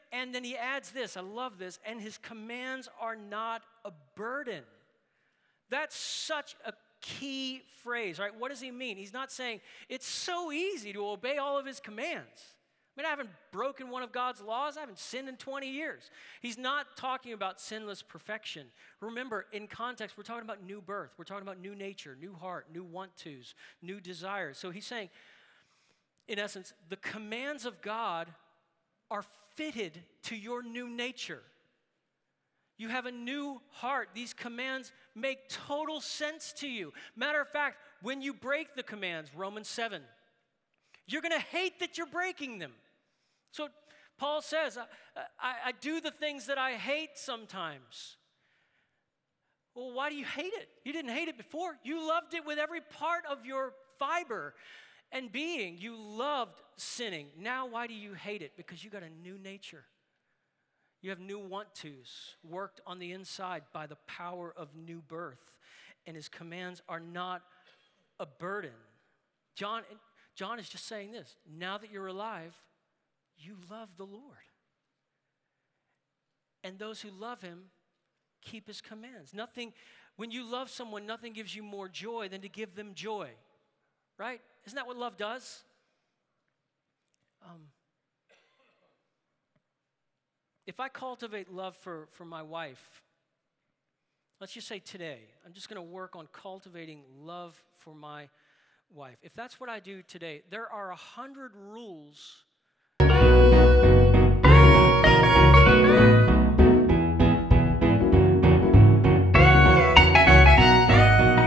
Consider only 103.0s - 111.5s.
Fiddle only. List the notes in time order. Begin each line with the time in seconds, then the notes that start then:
103.10 F#4
104.44 A#4
105.04 A#4
105.23 A#4
105.53 A#4
105.64 F#4
105.84 B4
109.35 C#5
109.79 B4
109.96 F#5
110.15 E5
110.27 C#5
110.46 E5
110.58 F#5
110.89 D#5